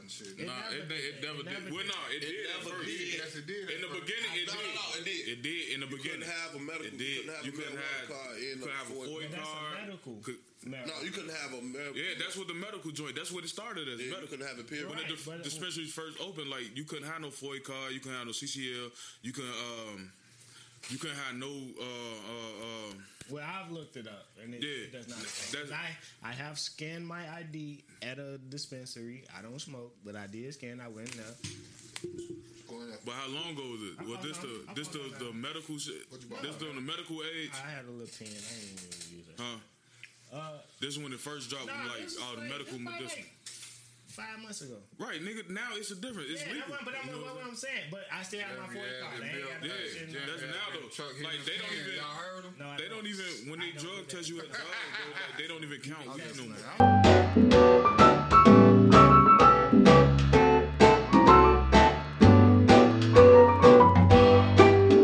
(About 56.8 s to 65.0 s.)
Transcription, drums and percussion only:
57.04 kick, snare, hi-hat pedal, ride
57.51 kick, ride
57.98 kick, snare, hi-hat pedal, ride
58.31 kick, ride
58.45 kick, ride
58.92 kick, snare, hi-hat pedal, ride
59.39 kick, ride
59.86 kick, snare, hi-hat pedal, ride
60.18 ride
60.33 kick, ride
60.81 kick, snare, hi-hat pedal, ride
61.13 ride
61.27 kick, ride
61.74 kick, snare, hi-hat pedal, ride
62.22 kick, ride
62.69 kick, snare, hi-hat pedal, ride
63.01 ride
63.16 kick, ride
63.64 snare, hi-hat pedal
63.79 floor tom
63.95 floor tom
64.11 kick, crash
64.58 kick, snare, hi-hat pedal, ride
64.90 ride

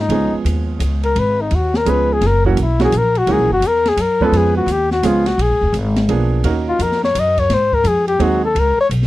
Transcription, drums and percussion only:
0.10 ride
0.46 hi-hat pedal, ride
0.80 hi-hat pedal, ride
1.03 ride
1.16 ride
1.51 ride
1.74 snare
1.86 hi-hat pedal, ride
2.21 snare, ride
2.45 kick
2.57 hi-hat pedal, ride
2.80 snare, ride
2.92 hi-hat pedal, ride
3.15 ride
3.27 ride
3.62 hi-hat pedal, ride
3.86 snare, ride
3.97 hi-hat pedal, ride
4.21 kick
4.33 ride
4.68 hi-hat pedal, ride
4.91 snare
5.03 hi-hat pedal, ride
5.26 snare, ride
5.39 ride
5.61 kick
5.74 hi-hat pedal, ride
5.96 snare, ride
6.09 ride
6.44 ride
6.79 hi-hat pedal, ride
6.92 snare
7.04 snare
7.15 hi-hat pedal, ride
7.38 kick, ride
7.50 snare, ride
7.73 kick
7.85 hi-hat pedal, ride
8.08 ride
8.20 ride
8.56 ride
8.91 hi-hat pedal, ride
9.02 snare

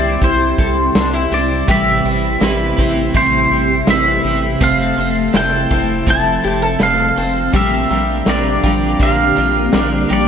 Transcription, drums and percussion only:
0.22 kick, closed hi-hat
0.58 kick, closed hi-hat
0.95 snare, closed hi-hat
1.32 closed hi-hat
1.68 kick, closed hi-hat
2.05 closed hi-hat
2.41 snare, closed hi-hat
2.78 kick, closed hi-hat
3.14 kick, closed hi-hat
3.51 closed hi-hat
3.87 snare, closed hi-hat
4.24 closed hi-hat
4.60 kick, closed hi-hat
4.97 closed hi-hat
5.34 snare, closed hi-hat
5.71 kick, closed hi-hat
6.07 kick, closed hi-hat
6.43 closed hi-hat
6.80 snare, closed hi-hat
7.16 closed hi-hat
7.53 kick, closed hi-hat
7.90 closed hi-hat
8.26 snare, closed hi-hat
8.63 kick, closed hi-hat
9.00 kick, closed hi-hat
9.36 closed hi-hat
9.73 snare, closed hi-hat
10.09 closed hi-hat

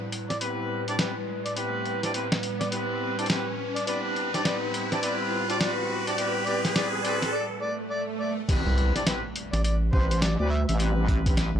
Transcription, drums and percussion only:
0.12 closed hi-hat
0.30 snare, closed hi-hat
0.41 closed hi-hat
0.88 closed hi-hat
0.99 snare, closed hi-hat
1.46 closed hi-hat
1.57 closed hi-hat
1.85 closed hi-hat
2.03 snare, closed hi-hat
2.14 closed hi-hat
2.32 snare
2.43 closed hi-hat
2.61 snare, closed hi-hat
2.72 closed hi-hat
3.19 closed hi-hat
3.26 snare, closed hi-hat
3.30 closed hi-hat
3.36 closed hi-hat
3.76 closed hi-hat
3.87 closed hi-hat
4.16 closed hi-hat
4.34 snare, closed hi-hat
4.45 snare, closed hi-hat
4.74 closed hi-hat
4.92 snare, closed hi-hat
5.03 closed hi-hat
5.50 closed hi-hat
5.61 snare, closed hi-hat
6.07 closed hi-hat
6.18 closed hi-hat
6.47 closed hi-hat
6.65 snare, closed hi-hat
6.76 snare, closed hi-hat
7.05 closed hi-hat
7.22 snare, closed hi-hat
8.49 kick, closed hi-hat, crash
8.78 closed hi-hat
8.96 snare, closed hi-hat
9.07 snare, closed hi-hat
9.36 closed hi-hat
9.53 snare, closed hi-hat
9.64 closed hi-hat
9.93 kick
10.11 closed hi-hat
10.22 snare, closed hi-hat
10.69 closed hi-hat
10.80 closed hi-hat
11.08 kick, closed hi-hat
11.26 kick, snare, closed hi-hat
11.37 snare, closed hi-hat

